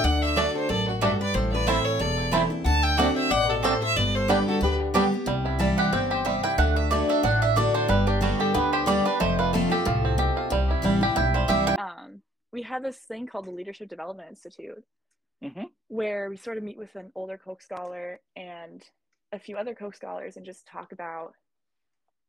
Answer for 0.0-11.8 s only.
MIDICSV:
0, 0, Header, 1, 8, 480
1, 0, Start_track
1, 0, Key_signature, 1, "major"
1, 0, Tempo, 327332
1, 53, Time_signature, 4, 2, 24, 8
1, 17245, End_track
2, 0, Start_track
2, 0, Title_t, "Fiddle"
2, 0, Program_c, 0, 110
2, 59, Note_on_c, 0, 78, 96
2, 327, Note_on_c, 0, 76, 105
2, 349, Note_off_c, 0, 78, 0
2, 549, Note_on_c, 0, 74, 90
2, 571, Note_off_c, 0, 76, 0
2, 807, Note_off_c, 0, 74, 0
2, 821, Note_on_c, 0, 72, 89
2, 1017, Note_on_c, 0, 74, 109
2, 1039, Note_off_c, 0, 72, 0
2, 1281, Note_off_c, 0, 74, 0
2, 1293, Note_on_c, 0, 66, 51
2, 1494, Note_on_c, 0, 69, 84
2, 1516, Note_off_c, 0, 66, 0
2, 1760, Note_off_c, 0, 69, 0
2, 1770, Note_on_c, 0, 74, 104
2, 1973, Note_on_c, 0, 72, 87
2, 1995, Note_off_c, 0, 74, 0
2, 2225, Note_off_c, 0, 72, 0
2, 2234, Note_on_c, 0, 74, 97
2, 2453, Note_on_c, 0, 76, 106
2, 2475, Note_off_c, 0, 74, 0
2, 2711, Note_on_c, 0, 73, 91
2, 2733, Note_off_c, 0, 76, 0
2, 2937, Note_on_c, 0, 74, 97
2, 2959, Note_off_c, 0, 73, 0
2, 3416, Note_off_c, 0, 74, 0
2, 3884, Note_on_c, 0, 81, 101
2, 4150, Note_on_c, 0, 79, 113
2, 4172, Note_off_c, 0, 81, 0
2, 4372, Note_on_c, 0, 78, 99
2, 4394, Note_off_c, 0, 79, 0
2, 4623, Note_off_c, 0, 78, 0
2, 4632, Note_on_c, 0, 76, 100
2, 4855, Note_on_c, 0, 78, 115
2, 4877, Note_off_c, 0, 76, 0
2, 5127, Note_on_c, 0, 69, 84
2, 5149, Note_off_c, 0, 78, 0
2, 5331, Note_on_c, 0, 72, 85
2, 5353, Note_off_c, 0, 69, 0
2, 5598, Note_off_c, 0, 72, 0
2, 5606, Note_on_c, 0, 76, 114
2, 5811, Note_on_c, 0, 74, 93
2, 5833, Note_off_c, 0, 76, 0
2, 6085, Note_on_c, 0, 72, 96
2, 6107, Note_off_c, 0, 74, 0
2, 6296, Note_on_c, 0, 71, 81
2, 6318, Note_off_c, 0, 72, 0
2, 6551, Note_off_c, 0, 71, 0
2, 6559, Note_on_c, 0, 69, 87
2, 6759, Note_off_c, 0, 69, 0
2, 6780, Note_on_c, 0, 71, 92
2, 6937, Note_off_c, 0, 71, 0
2, 17245, End_track
3, 0, Start_track
3, 0, Title_t, "Mandolin"
3, 0, Program_c, 1, 25
3, 526, Note_on_c, 1, 57, 77
3, 533, Note_on_c, 1, 66, 86
3, 537, Note_on_c, 1, 74, 91
3, 543, Note_on_c, 1, 81, 88
3, 675, Note_off_c, 1, 57, 0
3, 679, Note_off_c, 1, 66, 0
3, 681, Note_off_c, 1, 74, 0
3, 684, Note_off_c, 1, 81, 0
3, 1484, Note_on_c, 1, 57, 96
3, 1493, Note_on_c, 1, 66, 94
3, 1497, Note_on_c, 1, 74, 106
3, 1500, Note_on_c, 1, 81, 104
3, 1635, Note_off_c, 1, 57, 0
3, 1639, Note_off_c, 1, 66, 0
3, 1641, Note_off_c, 1, 74, 0
3, 1643, Note_off_c, 1, 81, 0
3, 2447, Note_on_c, 1, 57, 85
3, 2453, Note_on_c, 1, 64, 86
3, 2459, Note_on_c, 1, 72, 84
3, 2465, Note_on_c, 1, 81, 101
3, 2597, Note_off_c, 1, 57, 0
3, 2599, Note_off_c, 1, 64, 0
3, 2602, Note_off_c, 1, 72, 0
3, 2605, Note_off_c, 1, 81, 0
3, 3399, Note_on_c, 1, 57, 97
3, 3408, Note_on_c, 1, 64, 98
3, 3412, Note_on_c, 1, 72, 100
3, 3415, Note_on_c, 1, 81, 107
3, 3553, Note_off_c, 1, 57, 0
3, 3557, Note_off_c, 1, 64, 0
3, 3559, Note_off_c, 1, 72, 0
3, 3560, Note_off_c, 1, 81, 0
3, 4361, Note_on_c, 1, 60, 83
3, 4368, Note_on_c, 1, 66, 92
3, 4372, Note_on_c, 1, 74, 94
3, 4377, Note_on_c, 1, 81, 102
3, 4513, Note_off_c, 1, 60, 0
3, 4517, Note_off_c, 1, 66, 0
3, 4519, Note_off_c, 1, 74, 0
3, 4521, Note_off_c, 1, 81, 0
3, 5317, Note_on_c, 1, 60, 98
3, 5324, Note_on_c, 1, 66, 100
3, 5328, Note_on_c, 1, 74, 107
3, 5332, Note_on_c, 1, 81, 103
3, 5471, Note_off_c, 1, 60, 0
3, 5475, Note_off_c, 1, 66, 0
3, 5477, Note_off_c, 1, 74, 0
3, 5479, Note_off_c, 1, 81, 0
3, 6281, Note_on_c, 1, 59, 91
3, 6288, Note_on_c, 1, 67, 89
3, 6294, Note_on_c, 1, 74, 92
3, 6297, Note_on_c, 1, 79, 97
3, 6433, Note_off_c, 1, 59, 0
3, 6437, Note_off_c, 1, 67, 0
3, 6440, Note_off_c, 1, 74, 0
3, 6441, Note_off_c, 1, 79, 0
3, 7241, Note_on_c, 1, 59, 98
3, 7247, Note_on_c, 1, 67, 109
3, 7253, Note_on_c, 1, 74, 90
3, 7257, Note_on_c, 1, 79, 107
3, 7393, Note_off_c, 1, 59, 0
3, 7396, Note_off_c, 1, 67, 0
3, 7399, Note_off_c, 1, 74, 0
3, 7401, Note_off_c, 1, 79, 0
3, 8204, Note_on_c, 1, 81, 80
3, 8466, Note_off_c, 1, 81, 0
3, 8472, Note_on_c, 1, 78, 90
3, 8682, Note_off_c, 1, 78, 0
3, 8688, Note_on_c, 1, 79, 89
3, 8948, Note_off_c, 1, 79, 0
3, 8955, Note_on_c, 1, 72, 68
3, 9165, Note_off_c, 1, 72, 0
3, 9170, Note_on_c, 1, 76, 87
3, 9429, Note_off_c, 1, 76, 0
3, 9436, Note_on_c, 1, 79, 112
3, 9645, Note_off_c, 1, 79, 0
3, 9651, Note_on_c, 1, 78, 89
3, 9909, Note_off_c, 1, 78, 0
3, 9918, Note_on_c, 1, 76, 86
3, 10126, Note_off_c, 1, 76, 0
3, 10128, Note_on_c, 1, 74, 83
3, 10388, Note_off_c, 1, 74, 0
3, 10403, Note_on_c, 1, 76, 86
3, 10606, Note_off_c, 1, 76, 0
3, 10612, Note_on_c, 1, 78, 96
3, 10870, Note_off_c, 1, 78, 0
3, 10879, Note_on_c, 1, 76, 87
3, 11087, Note_off_c, 1, 76, 0
3, 11092, Note_on_c, 1, 74, 95
3, 11350, Note_off_c, 1, 74, 0
3, 11356, Note_on_c, 1, 72, 91
3, 11565, Note_off_c, 1, 72, 0
3, 11574, Note_on_c, 1, 71, 86
3, 11831, Note_off_c, 1, 71, 0
3, 11833, Note_on_c, 1, 67, 80
3, 12043, Note_off_c, 1, 67, 0
3, 12055, Note_on_c, 1, 66, 72
3, 12311, Note_off_c, 1, 66, 0
3, 12315, Note_on_c, 1, 69, 80
3, 12521, Note_off_c, 1, 69, 0
3, 12527, Note_on_c, 1, 71, 82
3, 12787, Note_off_c, 1, 71, 0
3, 12798, Note_on_c, 1, 72, 89
3, 13005, Note_off_c, 1, 72, 0
3, 13011, Note_on_c, 1, 74, 113
3, 13269, Note_off_c, 1, 74, 0
3, 13279, Note_on_c, 1, 71, 91
3, 13486, Note_off_c, 1, 71, 0
3, 13496, Note_on_c, 1, 72, 96
3, 13752, Note_off_c, 1, 72, 0
3, 13765, Note_on_c, 1, 71, 80
3, 13970, Note_off_c, 1, 71, 0
3, 13978, Note_on_c, 1, 69, 71
3, 14229, Note_off_c, 1, 69, 0
3, 14247, Note_on_c, 1, 69, 78
3, 15358, Note_off_c, 1, 69, 0
3, 16362, Note_on_c, 1, 79, 83
3, 16624, Note_off_c, 1, 79, 0
3, 16631, Note_on_c, 1, 72, 77
3, 16841, Note_on_c, 1, 76, 93
3, 16842, Note_off_c, 1, 72, 0
3, 17104, Note_off_c, 1, 76, 0
3, 17113, Note_on_c, 1, 79, 125
3, 17245, Note_off_c, 1, 79, 0
3, 17245, End_track
4, 0, Start_track
4, 0, Title_t, "Resonator guitar played with a steel bar"
4, 0, Program_c, 2, 25
4, 54, Note_on_c, 2, 74, 74
4, 337, Note_off_c, 2, 74, 0
4, 337, Note_on_c, 2, 72, 78
4, 560, Note_off_c, 2, 72, 0
4, 560, Note_on_c, 2, 69, 65
4, 794, Note_off_c, 2, 69, 0
4, 811, Note_on_c, 2, 69, 65
4, 1005, Note_off_c, 2, 69, 0
4, 1023, Note_on_c, 2, 69, 76
4, 1284, Note_off_c, 2, 69, 0
4, 1508, Note_on_c, 2, 66, 65
4, 1766, Note_off_c, 2, 66, 0
4, 1771, Note_on_c, 2, 71, 90
4, 2006, Note_off_c, 2, 71, 0
4, 2006, Note_on_c, 2, 69, 64
4, 2256, Note_off_c, 2, 69, 0
4, 2266, Note_on_c, 2, 71, 87
4, 2482, Note_off_c, 2, 71, 0
4, 2482, Note_on_c, 2, 72, 79
4, 2736, Note_off_c, 2, 72, 0
4, 2736, Note_on_c, 2, 69, 79
4, 2932, Note_off_c, 2, 69, 0
4, 2950, Note_on_c, 2, 69, 67
4, 3422, Note_off_c, 2, 69, 0
4, 3877, Note_on_c, 2, 78, 86
4, 4140, Note_off_c, 2, 78, 0
4, 4140, Note_on_c, 2, 76, 88
4, 4351, Note_off_c, 2, 76, 0
4, 4351, Note_on_c, 2, 74, 72
4, 4628, Note_off_c, 2, 74, 0
4, 4638, Note_on_c, 2, 72, 78
4, 4845, Note_off_c, 2, 72, 0
4, 4845, Note_on_c, 2, 74, 84
4, 5124, Note_off_c, 2, 74, 0
4, 5124, Note_on_c, 2, 66, 62
4, 5345, Note_off_c, 2, 66, 0
4, 5345, Note_on_c, 2, 69, 75
4, 5602, Note_on_c, 2, 72, 84
4, 5605, Note_off_c, 2, 69, 0
4, 5832, Note_off_c, 2, 72, 0
4, 5832, Note_on_c, 2, 71, 72
4, 6099, Note_off_c, 2, 71, 0
4, 6099, Note_on_c, 2, 69, 72
4, 6303, Note_off_c, 2, 69, 0
4, 6303, Note_on_c, 2, 67, 62
4, 6564, Note_off_c, 2, 67, 0
4, 6571, Note_on_c, 2, 66, 78
4, 6765, Note_off_c, 2, 66, 0
4, 6802, Note_on_c, 2, 67, 73
4, 7035, Note_off_c, 2, 67, 0
4, 17245, End_track
5, 0, Start_track
5, 0, Title_t, "Five-string banjo"
5, 0, Program_c, 3, 105
5, 547, Note_on_c, 3, 57, 62
5, 553, Note_on_c, 3, 62, 66
5, 560, Note_off_c, 3, 62, 0
5, 560, Note_on_c, 3, 62, 62
5, 658, Note_off_c, 3, 57, 0
5, 661, Note_off_c, 3, 62, 0
5, 1503, Note_on_c, 3, 57, 66
5, 1511, Note_on_c, 3, 62, 66
5, 1513, Note_off_c, 3, 62, 0
5, 1513, Note_on_c, 3, 62, 64
5, 1616, Note_off_c, 3, 57, 0
5, 1620, Note_off_c, 3, 62, 0
5, 2459, Note_on_c, 3, 57, 65
5, 2466, Note_on_c, 3, 60, 69
5, 2476, Note_on_c, 3, 64, 65
5, 2574, Note_off_c, 3, 57, 0
5, 2578, Note_off_c, 3, 60, 0
5, 2580, Note_off_c, 3, 64, 0
5, 3426, Note_on_c, 3, 57, 67
5, 3431, Note_on_c, 3, 60, 66
5, 3441, Note_on_c, 3, 64, 60
5, 3537, Note_off_c, 3, 57, 0
5, 3541, Note_off_c, 3, 60, 0
5, 3543, Note_off_c, 3, 64, 0
5, 4382, Note_on_c, 3, 57, 61
5, 4394, Note_on_c, 3, 60, 68
5, 4398, Note_on_c, 3, 62, 65
5, 4496, Note_off_c, 3, 57, 0
5, 4499, Note_off_c, 3, 60, 0
5, 4503, Note_off_c, 3, 62, 0
5, 5348, Note_on_c, 3, 57, 66
5, 5355, Note_on_c, 3, 60, 65
5, 5358, Note_on_c, 3, 62, 66
5, 5458, Note_off_c, 3, 57, 0
5, 5460, Note_off_c, 3, 60, 0
5, 5463, Note_off_c, 3, 62, 0
5, 6297, Note_on_c, 3, 55, 65
5, 6304, Note_on_c, 3, 59, 66
5, 6306, Note_on_c, 3, 62, 67
5, 6413, Note_off_c, 3, 55, 0
5, 6414, Note_off_c, 3, 59, 0
5, 6417, Note_off_c, 3, 62, 0
5, 7261, Note_on_c, 3, 55, 67
5, 7266, Note_on_c, 3, 59, 62
5, 7269, Note_on_c, 3, 62, 66
5, 7374, Note_off_c, 3, 55, 0
5, 7375, Note_off_c, 3, 59, 0
5, 7378, Note_off_c, 3, 62, 0
5, 7734, Note_on_c, 3, 55, 67
5, 7999, Note_on_c, 3, 64, 57
5, 8202, Note_off_c, 3, 55, 0
5, 8219, Note_on_c, 3, 55, 57
5, 8487, Note_on_c, 3, 67, 60
5, 8650, Note_off_c, 3, 64, 0
5, 8697, Note_on_c, 3, 60, 69
5, 8908, Note_off_c, 3, 55, 0
5, 8942, Note_off_c, 3, 67, 0
5, 8960, Note_on_c, 3, 67, 57
5, 9179, Note_on_c, 3, 55, 70
5, 9387, Note_off_c, 3, 60, 0
5, 9450, Note_on_c, 3, 64, 55
5, 9610, Note_off_c, 3, 67, 0
5, 9651, Note_off_c, 3, 55, 0
5, 9657, Note_on_c, 3, 57, 75
5, 9658, Note_off_c, 3, 64, 0
5, 10132, Note_off_c, 3, 57, 0
5, 10149, Note_on_c, 3, 57, 57
5, 10411, Note_on_c, 3, 62, 61
5, 10612, Note_off_c, 3, 62, 0
5, 10630, Note_on_c, 3, 62, 65
5, 10833, Note_off_c, 3, 57, 0
5, 10873, Note_off_c, 3, 62, 0
5, 10890, Note_on_c, 3, 62, 64
5, 11086, Note_off_c, 3, 62, 0
5, 11103, Note_on_c, 3, 62, 59
5, 11339, Note_off_c, 3, 62, 0
5, 11356, Note_on_c, 3, 62, 62
5, 11572, Note_off_c, 3, 62, 0
5, 11572, Note_on_c, 3, 55, 75
5, 11841, Note_on_c, 3, 62, 56
5, 12043, Note_off_c, 3, 55, 0
5, 12061, Note_on_c, 3, 55, 59
5, 12323, Note_on_c, 3, 67, 60
5, 12491, Note_off_c, 3, 62, 0
5, 12533, Note_on_c, 3, 59, 60
5, 12749, Note_off_c, 3, 55, 0
5, 12786, Note_off_c, 3, 67, 0
5, 12804, Note_on_c, 3, 67, 62
5, 13011, Note_on_c, 3, 55, 75
5, 13225, Note_off_c, 3, 59, 0
5, 13282, Note_on_c, 3, 62, 60
5, 13452, Note_off_c, 3, 67, 0
5, 13491, Note_off_c, 3, 55, 0
5, 13494, Note_off_c, 3, 62, 0
5, 13497, Note_on_c, 3, 57, 73
5, 13766, Note_on_c, 3, 65, 59
5, 13968, Note_off_c, 3, 57, 0
5, 13986, Note_on_c, 3, 57, 56
5, 14248, Note_on_c, 3, 67, 58
5, 14413, Note_off_c, 3, 65, 0
5, 14464, Note_on_c, 3, 65, 59
5, 14671, Note_off_c, 3, 57, 0
5, 14734, Note_on_c, 3, 60, 55
5, 14894, Note_off_c, 3, 67, 0
5, 14941, Note_on_c, 3, 67, 54
5, 15150, Note_off_c, 3, 65, 0
5, 15205, Note_on_c, 3, 65, 58
5, 15377, Note_off_c, 3, 60, 0
5, 15416, Note_off_c, 3, 65, 0
5, 15416, Note_off_c, 3, 67, 0
5, 15426, Note_on_c, 3, 55, 70
5, 15700, Note_on_c, 3, 64, 53
5, 15891, Note_off_c, 3, 55, 0
5, 15908, Note_on_c, 3, 55, 57
5, 16170, Note_on_c, 3, 67, 60
5, 16340, Note_off_c, 3, 64, 0
5, 16374, Note_on_c, 3, 64, 67
5, 16592, Note_off_c, 3, 55, 0
5, 16649, Note_on_c, 3, 55, 58
5, 16815, Note_off_c, 3, 67, 0
5, 16858, Note_on_c, 3, 67, 54
5, 17066, Note_off_c, 3, 64, 0
5, 17123, Note_on_c, 3, 64, 59
5, 17245, Note_off_c, 3, 55, 0
5, 17245, Note_off_c, 3, 64, 0
5, 17245, Note_off_c, 3, 67, 0
5, 17245, End_track
6, 0, Start_track
6, 0, Title_t, "Steel-string acoustic guitar"
6, 0, Program_c, 4, 25
6, 57, Note_on_c, 4, 50, 93
6, 510, Note_off_c, 4, 50, 0
6, 527, Note_on_c, 4, 50, 83
6, 541, Note_on_c, 4, 57, 93
6, 548, Note_on_c, 4, 62, 102
6, 559, Note_on_c, 4, 66, 92
6, 989, Note_off_c, 4, 50, 0
6, 996, Note_off_c, 4, 57, 0
6, 1000, Note_off_c, 4, 62, 0
6, 1005, Note_off_c, 4, 66, 0
6, 1011, Note_on_c, 4, 42, 81
6, 1471, Note_off_c, 4, 42, 0
6, 1487, Note_on_c, 4, 43, 87
6, 1949, Note_off_c, 4, 43, 0
6, 1965, Note_on_c, 4, 45, 93
6, 2443, Note_on_c, 4, 52, 81
6, 2454, Note_on_c, 4, 57, 90
6, 2462, Note_on_c, 4, 60, 83
6, 2476, Note_on_c, 4, 64, 95
6, 2887, Note_off_c, 4, 45, 0
6, 2907, Note_off_c, 4, 52, 0
6, 2913, Note_off_c, 4, 57, 0
6, 2917, Note_off_c, 4, 60, 0
6, 2924, Note_off_c, 4, 64, 0
6, 2925, Note_on_c, 4, 40, 93
6, 3394, Note_on_c, 4, 52, 87
6, 3409, Note_on_c, 4, 57, 93
6, 3415, Note_on_c, 4, 60, 85
6, 3422, Note_on_c, 4, 64, 95
6, 3648, Note_off_c, 4, 64, 0
6, 3659, Note_off_c, 4, 52, 0
6, 3666, Note_off_c, 4, 57, 0
6, 3666, Note_on_c, 4, 64, 60
6, 3670, Note_off_c, 4, 60, 0
6, 3692, Note_on_c, 4, 60, 50
6, 3847, Note_off_c, 4, 40, 0
6, 3879, Note_off_c, 4, 64, 0
6, 3892, Note_off_c, 4, 60, 0
6, 3900, Note_on_c, 4, 50, 93
6, 4342, Note_off_c, 4, 50, 0
6, 4359, Note_on_c, 4, 50, 93
6, 4373, Note_on_c, 4, 57, 93
6, 4390, Note_on_c, 4, 60, 105
6, 4391, Note_on_c, 4, 66, 98
6, 4825, Note_off_c, 4, 50, 0
6, 4832, Note_off_c, 4, 57, 0
6, 4840, Note_off_c, 4, 60, 0
6, 4841, Note_off_c, 4, 66, 0
6, 4856, Note_on_c, 4, 47, 88
6, 5314, Note_off_c, 4, 47, 0
6, 5342, Note_on_c, 4, 45, 89
6, 5796, Note_off_c, 4, 45, 0
6, 5813, Note_on_c, 4, 43, 93
6, 6279, Note_on_c, 4, 50, 85
6, 6295, Note_on_c, 4, 55, 83
6, 6298, Note_on_c, 4, 59, 92
6, 6308, Note_on_c, 4, 67, 98
6, 6730, Note_off_c, 4, 43, 0
6, 6739, Note_off_c, 4, 50, 0
6, 6752, Note_off_c, 4, 55, 0
6, 6754, Note_off_c, 4, 59, 0
6, 6757, Note_on_c, 4, 50, 93
6, 6759, Note_off_c, 4, 67, 0
6, 7223, Note_off_c, 4, 50, 0
6, 7240, Note_on_c, 4, 50, 91
6, 7252, Note_on_c, 4, 55, 94
6, 7259, Note_on_c, 4, 59, 106
6, 7268, Note_on_c, 4, 67, 103
6, 7492, Note_off_c, 4, 67, 0
6, 7502, Note_off_c, 4, 50, 0
6, 7507, Note_off_c, 4, 55, 0
6, 7509, Note_on_c, 4, 67, 53
6, 7511, Note_off_c, 4, 59, 0
6, 7535, Note_on_c, 4, 59, 51
6, 7714, Note_on_c, 4, 48, 88
6, 7720, Note_off_c, 4, 67, 0
6, 7733, Note_off_c, 4, 59, 0
6, 8192, Note_on_c, 4, 52, 83
6, 8204, Note_on_c, 4, 55, 90
6, 8213, Note_on_c, 4, 60, 89
6, 8218, Note_on_c, 4, 64, 99
6, 8640, Note_off_c, 4, 48, 0
6, 8661, Note_off_c, 4, 52, 0
6, 8667, Note_off_c, 4, 55, 0
6, 8672, Note_off_c, 4, 60, 0
6, 8674, Note_off_c, 4, 64, 0
6, 8691, Note_on_c, 4, 59, 87
6, 9150, Note_off_c, 4, 59, 0
6, 9160, Note_on_c, 4, 48, 90
6, 9625, Note_off_c, 4, 48, 0
6, 9649, Note_on_c, 4, 50, 90
6, 10112, Note_off_c, 4, 50, 0
6, 10130, Note_on_c, 4, 50, 86
6, 10141, Note_on_c, 4, 57, 96
6, 10152, Note_on_c, 4, 62, 89
6, 10158, Note_on_c, 4, 66, 99
6, 10590, Note_off_c, 4, 50, 0
6, 10595, Note_off_c, 4, 57, 0
6, 10601, Note_off_c, 4, 62, 0
6, 10604, Note_off_c, 4, 66, 0
6, 10606, Note_on_c, 4, 45, 92
6, 11085, Note_on_c, 4, 50, 90
6, 11099, Note_on_c, 4, 57, 91
6, 11103, Note_on_c, 4, 62, 99
6, 11115, Note_on_c, 4, 66, 98
6, 11526, Note_off_c, 4, 45, 0
6, 11547, Note_off_c, 4, 50, 0
6, 11554, Note_off_c, 4, 57, 0
6, 11556, Note_off_c, 4, 62, 0
6, 11562, Note_off_c, 4, 66, 0
6, 11562, Note_on_c, 4, 43, 93
6, 12036, Note_on_c, 4, 50, 83
6, 12047, Note_on_c, 4, 55, 81
6, 12055, Note_on_c, 4, 59, 97
6, 12058, Note_on_c, 4, 67, 99
6, 12484, Note_off_c, 4, 43, 0
6, 12503, Note_off_c, 4, 50, 0
6, 12508, Note_off_c, 4, 55, 0
6, 12512, Note_off_c, 4, 59, 0
6, 12514, Note_off_c, 4, 67, 0
6, 12530, Note_on_c, 4, 50, 95
6, 12976, Note_off_c, 4, 50, 0
6, 12993, Note_on_c, 4, 50, 98
6, 13007, Note_on_c, 4, 55, 96
6, 13019, Note_on_c, 4, 59, 102
6, 13024, Note_on_c, 4, 67, 102
6, 13256, Note_off_c, 4, 67, 0
6, 13258, Note_off_c, 4, 50, 0
6, 13264, Note_off_c, 4, 55, 0
6, 13270, Note_off_c, 4, 59, 0
6, 13274, Note_on_c, 4, 67, 62
6, 13307, Note_on_c, 4, 59, 55
6, 13482, Note_off_c, 4, 67, 0
6, 13490, Note_on_c, 4, 41, 93
6, 13499, Note_off_c, 4, 59, 0
6, 13975, Note_on_c, 4, 53, 86
6, 13988, Note_on_c, 4, 57, 97
6, 13993, Note_on_c, 4, 60, 97
6, 14005, Note_on_c, 4, 65, 104
6, 14203, Note_off_c, 4, 65, 0
6, 14221, Note_on_c, 4, 65, 63
6, 14227, Note_off_c, 4, 60, 0
6, 14228, Note_off_c, 4, 53, 0
6, 14235, Note_off_c, 4, 57, 0
6, 14245, Note_on_c, 4, 60, 51
6, 14408, Note_off_c, 4, 41, 0
6, 14435, Note_off_c, 4, 65, 0
6, 14447, Note_off_c, 4, 60, 0
6, 14450, Note_on_c, 4, 45, 95
6, 14910, Note_off_c, 4, 45, 0
6, 14926, Note_on_c, 4, 47, 92
6, 15388, Note_off_c, 4, 47, 0
6, 15402, Note_on_c, 4, 48, 91
6, 15866, Note_on_c, 4, 52, 82
6, 15882, Note_on_c, 4, 55, 89
6, 15887, Note_on_c, 4, 60, 93
6, 15896, Note_on_c, 4, 64, 96
6, 16126, Note_off_c, 4, 64, 0
6, 16134, Note_off_c, 4, 52, 0
6, 16142, Note_off_c, 4, 55, 0
6, 16143, Note_on_c, 4, 64, 61
6, 16144, Note_off_c, 4, 60, 0
6, 16171, Note_on_c, 4, 60, 52
6, 16324, Note_off_c, 4, 48, 0
6, 16356, Note_off_c, 4, 64, 0
6, 16363, Note_on_c, 4, 43, 92
6, 16370, Note_off_c, 4, 60, 0
6, 16834, Note_on_c, 4, 52, 91
6, 16844, Note_on_c, 4, 55, 98
6, 16860, Note_on_c, 4, 60, 96
6, 16866, Note_on_c, 4, 64, 95
6, 17245, Note_off_c, 4, 43, 0
6, 17245, Note_off_c, 4, 52, 0
6, 17245, Note_off_c, 4, 55, 0
6, 17245, Note_off_c, 4, 60, 0
6, 17245, Note_off_c, 4, 64, 0
6, 17245, End_track
7, 0, Start_track
7, 0, Title_t, "Upright bass"
7, 0, Program_c, 5, 32
7, 57, Note_on_c, 5, 38, 92
7, 681, Note_off_c, 5, 38, 0
7, 1023, Note_on_c, 5, 33, 88
7, 1644, Note_off_c, 5, 33, 0
7, 1979, Note_on_c, 5, 33, 95
7, 2602, Note_off_c, 5, 33, 0
7, 2935, Note_on_c, 5, 28, 87
7, 3560, Note_off_c, 5, 28, 0
7, 3889, Note_on_c, 5, 38, 92
7, 4515, Note_off_c, 5, 38, 0
7, 4852, Note_on_c, 5, 33, 86
7, 5477, Note_off_c, 5, 33, 0
7, 5810, Note_on_c, 5, 31, 95
7, 6435, Note_off_c, 5, 31, 0
7, 6769, Note_on_c, 5, 38, 92
7, 7394, Note_off_c, 5, 38, 0
7, 7730, Note_on_c, 5, 36, 87
7, 8355, Note_off_c, 5, 36, 0
7, 8686, Note_on_c, 5, 31, 88
7, 9313, Note_off_c, 5, 31, 0
7, 9653, Note_on_c, 5, 38, 101
7, 10277, Note_off_c, 5, 38, 0
7, 10611, Note_on_c, 5, 33, 86
7, 11236, Note_off_c, 5, 33, 0
7, 11571, Note_on_c, 5, 31, 98
7, 12196, Note_off_c, 5, 31, 0
7, 12542, Note_on_c, 5, 38, 86
7, 13163, Note_off_c, 5, 38, 0
7, 13509, Note_on_c, 5, 29, 95
7, 14128, Note_off_c, 5, 29, 0
7, 14467, Note_on_c, 5, 36, 93
7, 15086, Note_off_c, 5, 36, 0
7, 15420, Note_on_c, 5, 36, 93
7, 15729, Note_off_c, 5, 36, 0
7, 15897, Note_on_c, 5, 33, 84
7, 16303, Note_off_c, 5, 33, 0
7, 16384, Note_on_c, 5, 35, 86
7, 16787, Note_off_c, 5, 35, 0
7, 16850, Note_on_c, 5, 36, 86
7, 17245, Note_off_c, 5, 36, 0
7, 17245, End_track
8, 0, Start_track
8, 0, Title_t, "Muted resonator guitar played with a steel bar strokes"
8, 1312, Note_on_c, 9, 29, 42
8, 1459, Note_off_c, 9, 29, 0
8, 17245, End_track
0, 0, End_of_file